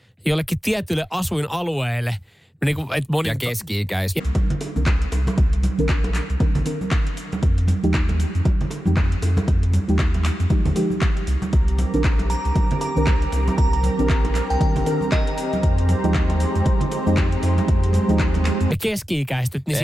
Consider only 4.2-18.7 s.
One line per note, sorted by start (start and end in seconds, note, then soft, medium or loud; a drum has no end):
4.25 4.31 C2 medium
4.25 closed hi-hat soft
4.25 cabasa soft
4.35 kick loud
4.35 closed hi-hat medium
4.35 high conga medium
4.35 cabasa soft
4.50 closed hi-hat medium
4.50 low conga medium
4.61 open hi-hat loud
4.61 high bongo medium
4.61 cabasa medium
4.75 5.05 C2 medium
4.75 5.74 D#3 medium
4.75 5.75 C4 medium
4.75 5.75 D4 medium
4.75 5.75 A#4 medium
4.75 high conga medium
4.75 cabasa soft
4.86 kick loud
4.86 clap loud
4.86 closed hi-hat medium
4.86 cabasa soft
5.02 closed hi-hat medium
5.12 5.29 C2 medium
5.12 open hi-hat loud
5.12 high bongo medium
5.12 cabasa medium
5.27 closed hi-hat soft
5.27 high bongo medium
5.27 high conga medium
5.27 cabasa soft
5.38 5.69 C2 loud
5.38 kick loud
5.38 closed hi-hat medium
5.38 cabasa soft
5.53 closed hi-hat medium
5.63 open hi-hat loud
5.63 high conga medium
5.63 cabasa medium
5.78 6.20 A#1 medium
5.78 6.37 D#3 medium
5.78 6.38 C4 medium
5.78 6.38 D4 medium
5.78 6.38 A#4 loud
5.78 closed hi-hat soft
5.78 cabasa soft
5.89 kick loud
5.89 clap loud
5.89 closed hi-hat medium
5.89 cabasa soft
6.04 closed hi-hat medium
6.04 high bongo medium
6.04 high conga medium
6.14 clap medium
6.14 open hi-hat loud
6.14 cabasa medium
6.30 6.36 C2 medium
6.30 closed hi-hat soft
6.30 cabasa soft
6.40 6.63 D#3 medium
6.40 6.63 C4 medium
6.40 6.63 D4 medium
6.40 6.64 A#4 loud
6.40 kick loud
6.40 closed hi-hat medium
6.40 high conga medium
6.40 cabasa soft
6.55 6.62 A#1 medium
6.55 open hi-hat medium
6.55 high bongo medium
6.55 low conga loud
6.65 6.79 D#3 medium
6.65 6.80 C4 medium
6.65 6.80 D4 medium
6.65 6.80 A#4 medium
6.65 open hi-hat loud
6.65 high bongo medium
6.65 cabasa medium
6.81 high conga medium
6.81 cabasa soft
6.91 kick loud
6.91 clap loud
6.91 closed hi-hat medium
6.91 cabasa soft
7.07 closed hi-hat medium
7.17 open hi-hat loud
7.17 cabasa medium
7.32 closed hi-hat soft
7.32 high conga medium
7.32 cabasa soft
7.43 7.74 F2 loud
7.43 kick loud
7.43 closed hi-hat medium
7.43 cabasa soft
7.58 closed hi-hat soft
7.68 open hi-hat loud
7.68 high conga loud
7.68 cabasa medium
7.83 8.25 D#2 medium
7.83 8.01 F3 loud
7.83 8.01 G#3 medium
7.83 8.01 D#4 medium
7.83 8.01 G4 loud
7.83 closed hi-hat soft
7.83 cabasa soft
7.94 kick loud
7.94 clap loud
7.94 closed hi-hat medium
7.94 cabasa soft
8.09 closed hi-hat medium
8.09 high bongo medium
8.09 high conga medium
8.20 open hi-hat loud
8.20 cabasa medium
8.35 8.41 F2 medium
8.35 closed hi-hat soft
8.35 cabasa soft
8.45 kick loud
8.45 closed hi-hat medium
8.45 high conga loud
8.45 cabasa soft
8.61 closed hi-hat soft
8.61 low conga medium
8.70 open hi-hat loud
8.70 high bongo medium
8.70 cabasa medium
8.85 9.16 F2 medium
8.85 9.85 F3 medium
8.85 9.85 G#3 medium
8.85 9.85 D#4 medium
8.85 9.86 G4 medium
8.85 high conga medium
8.85 cabasa soft
8.97 kick loud
8.97 clap loud
8.97 closed hi-hat medium
8.97 cabasa soft
9.12 closed hi-hat medium
9.22 9.40 F2 medium
9.22 open hi-hat loud
9.22 high bongo medium
9.22 cabasa medium
9.37 closed hi-hat soft
9.37 high bongo medium
9.37 high conga loud
9.37 cabasa soft
9.48 9.79 F2 loud
9.48 kick loud
9.48 closed hi-hat medium
9.48 cabasa soft
9.63 closed hi-hat soft
9.74 open hi-hat loud
9.74 high conga medium
9.74 cabasa medium
9.88 10.30 D#2 medium
9.88 10.47 F3 medium
9.88 10.48 G#3 medium
9.88 10.48 D#4 medium
9.88 10.48 G4 medium
9.88 closed hi-hat soft
9.88 cabasa soft
9.99 kick loud
9.99 clap loud
9.99 closed hi-hat medium
9.99 cabasa soft
10.14 closed hi-hat soft
10.14 high bongo medium
10.14 high conga medium
10.25 finger snap medium
10.25 clap medium
10.25 open hi-hat loud
10.25 cabasa medium
10.40 10.46 F2 medium
10.40 closed hi-hat soft
10.40 cabasa soft
10.50 10.73 F3 medium
10.50 10.73 G#3 medium
10.50 10.74 D#4 medium
10.50 10.74 G4 medium
10.50 kick loud
10.50 closed hi-hat medium
10.50 high conga medium
10.50 cabasa soft
10.66 10.72 D#2 medium
10.66 open hi-hat medium
10.66 high bongo medium
10.66 low conga loud
10.76 10.90 F3 medium
10.76 10.90 G#3 medium
10.76 10.90 D#4 medium
10.76 10.90 G4 medium
10.76 open hi-hat loud
10.76 high bongo medium
10.76 cabasa medium
10.91 high conga medium
10.91 cabasa soft
11.02 kick loud
11.02 clap loud
11.02 closed hi-hat medium
11.02 cabasa soft
11.17 closed hi-hat medium
11.27 11.37 C2 medium
11.27 open hi-hat loud
11.27 cabasa medium
11.42 closed hi-hat soft
11.42 high conga medium
11.42 cabasa soft
11.53 11.84 C2 loud
11.53 18.71 C4 medium
11.53 15.59 G4 medium
11.53 15.59 A#4 medium
11.53 18.71 A#5 medium
11.53 15.59 D6 medium
11.53 kick loud
11.53 closed hi-hat medium
11.53 cabasa soft
11.68 closed hi-hat soft
11.79 open hi-hat loud
11.79 high conga loud
11.79 cabasa medium
11.93 12.36 A#1 medium
11.93 12.11 D#3 loud
11.93 12.11 C4 medium
11.93 12.11 D4 medium
11.93 12.11 A#4 loud
11.93 closed hi-hat soft
11.93 cabasa soft
12.04 kick loud
12.04 clap loud
12.04 closed hi-hat medium
12.04 cabasa soft
12.19 closed hi-hat soft
12.19 high bongo medium
12.19 high conga medium
12.30 12.79 A#5 medium
12.30 open hi-hat loud
12.30 cabasa medium
12.45 12.51 C2 medium
12.45 closed hi-hat soft
12.45 cabasa soft
12.56 kick loud
12.56 closed hi-hat medium
12.56 high conga medium
12.56 cabasa soft
12.71 closed hi-hat medium
12.71 low conga medium
12.81 13.19 A#5 medium
12.81 open hi-hat loud
12.81 high bongo medium
12.81 cabasa medium
12.96 13.26 C2 medium
12.96 13.95 D#3 medium
12.96 13.95 C4 medium
12.96 13.96 D4 medium
12.96 13.96 A#4 medium
12.96 high conga medium
12.96 cabasa soft
13.07 kick loud
13.07 clap loud
13.07 closed hi-hat medium
13.07 cabasa soft
13.22 closed hi-hat soft
13.32 13.50 C2 medium
13.32 open hi-hat loud
13.32 high bongo medium
13.32 cabasa medium
13.48 closed hi-hat soft
13.48 high bongo medium
13.48 high conga medium
13.48 cabasa soft
13.58 13.89 C2 loud
13.58 13.68 A#5 medium
13.58 kick loud
13.58 closed hi-hat medium
13.58 cabasa soft
13.73 13.80 A#5 medium
13.73 closed hi-hat medium
13.83 open hi-hat loud
13.83 high conga medium
13.83 cabasa medium
13.98 14.41 A#1 medium
13.98 14.58 D#3 medium
13.98 14.58 C4 medium
13.98 14.58 D4 medium
13.98 14.59 A#4 loud
13.98 closed hi-hat soft
13.98 cabasa soft
14.09 kick loud
14.09 clap loud
14.09 closed hi-hat medium
14.09 cabasa soft
14.25 closed hi-hat soft
14.25 high bongo medium
14.25 high conga medium
14.35 clap medium
14.35 open hi-hat loud
14.35 cabasa medium
14.50 14.57 C2 medium
14.50 14.57 G5 medium
14.50 closed hi-hat soft
14.50 cabasa soft
14.60 14.84 D#3 medium
14.60 14.84 C4 medium
14.60 14.84 D4 medium
14.60 14.84 A#4 medium
14.60 14.70 G5 medium
14.60 kick loud
14.60 closed hi-hat medium
14.60 high conga medium
14.60 cabasa soft
14.76 14.82 A#1 medium
14.76 open hi-hat medium
14.76 high bongo medium
14.76 low conga medium
14.86 15.00 D#3 medium
14.86 15.00 C4 medium
14.86 15.00 D4 medium
14.86 15.00 A#4 medium
14.86 open hi-hat loud
14.86 high bongo medium
14.86 cabasa medium
15.01 high conga medium
15.01 cabasa soft
15.12 15.63 D#5 medium
15.12 kick loud
15.12 clap loud
15.12 closed hi-hat medium
15.12 cabasa soft
15.27 closed hi-hat medium
15.38 open hi-hat loud
15.38 cabasa medium
15.53 closed hi-hat soft
15.53 high conga medium
15.53 cabasa soft
15.63 15.94 F2 loud
15.63 18.71 G#3 medium
15.63 18.71 G4 medium
15.63 18.71 C5 medium
15.63 kick loud
15.63 closed hi-hat medium
15.63 cabasa soft
15.78 closed hi-hat medium
15.89 open hi-hat loud
15.89 high conga medium
15.89 cabasa medium
16.04 16.46 D#2 medium
16.04 16.21 F3 loud
16.04 16.21 G#3 medium
16.04 16.21 D#4 medium
16.04 16.22 G4 loud
16.04 closed hi-hat soft
16.04 cabasa soft
16.14 kick loud
16.14 clap loud
16.14 closed hi-hat medium
16.14 cabasa soft
16.30 closed hi-hat medium
16.30 high bongo medium
16.30 high conga medium
16.40 open hi-hat loud
16.40 cabasa medium
16.55 16.62 F2 medium
16.55 closed hi-hat soft
16.55 cabasa soft
16.65 kick loud
16.65 closed hi-hat medium
16.65 high conga medium
16.65 cabasa soft
16.81 closed hi-hat medium
16.81 low conga medium
16.91 open hi-hat loud
16.91 high bongo medium
16.91 cabasa medium
17.06 17.36 F2 medium
17.06 18.05 F3 medium
17.06 18.05 G#3 medium
17.06 18.06 D#4 medium
17.06 18.06 G4 medium
17.06 high conga medium
17.06 cabasa soft
17.17 kick loud
17.17 clap loud
17.17 closed hi-hat medium
17.17 cabasa soft
17.32 closed hi-hat medium
17.43 17.60 F2 medium
17.43 open hi-hat loud
17.43 high bongo medium
17.43 cabasa medium
17.58 closed hi-hat soft
17.58 high bongo medium
17.58 high conga medium
17.58 cabasa soft
17.68 18.00 F2 loud
17.68 kick loud
17.68 closed hi-hat medium
17.68 cabasa soft
17.84 closed hi-hat medium
17.93 open hi-hat loud
17.93 high conga medium
17.93 cabasa medium
18.08 18.51 D#2 medium
18.08 18.68 F3 medium
18.08 18.68 G#3 medium
18.08 18.69 D#4 medium
18.08 18.69 G4 loud
18.08 closed hi-hat soft
18.08 cabasa soft
18.20 kick loud
18.20 clap loud
18.20 closed hi-hat medium
18.20 cabasa soft
18.34 closed hi-hat medium
18.34 high bongo medium
18.34 high conga medium
18.45 finger snap medium
18.45 clap medium
18.45 open hi-hat loud
18.45 cabasa medium
18.60 18.67 F2 medium
18.60 closed hi-hat soft
18.60 cabasa soft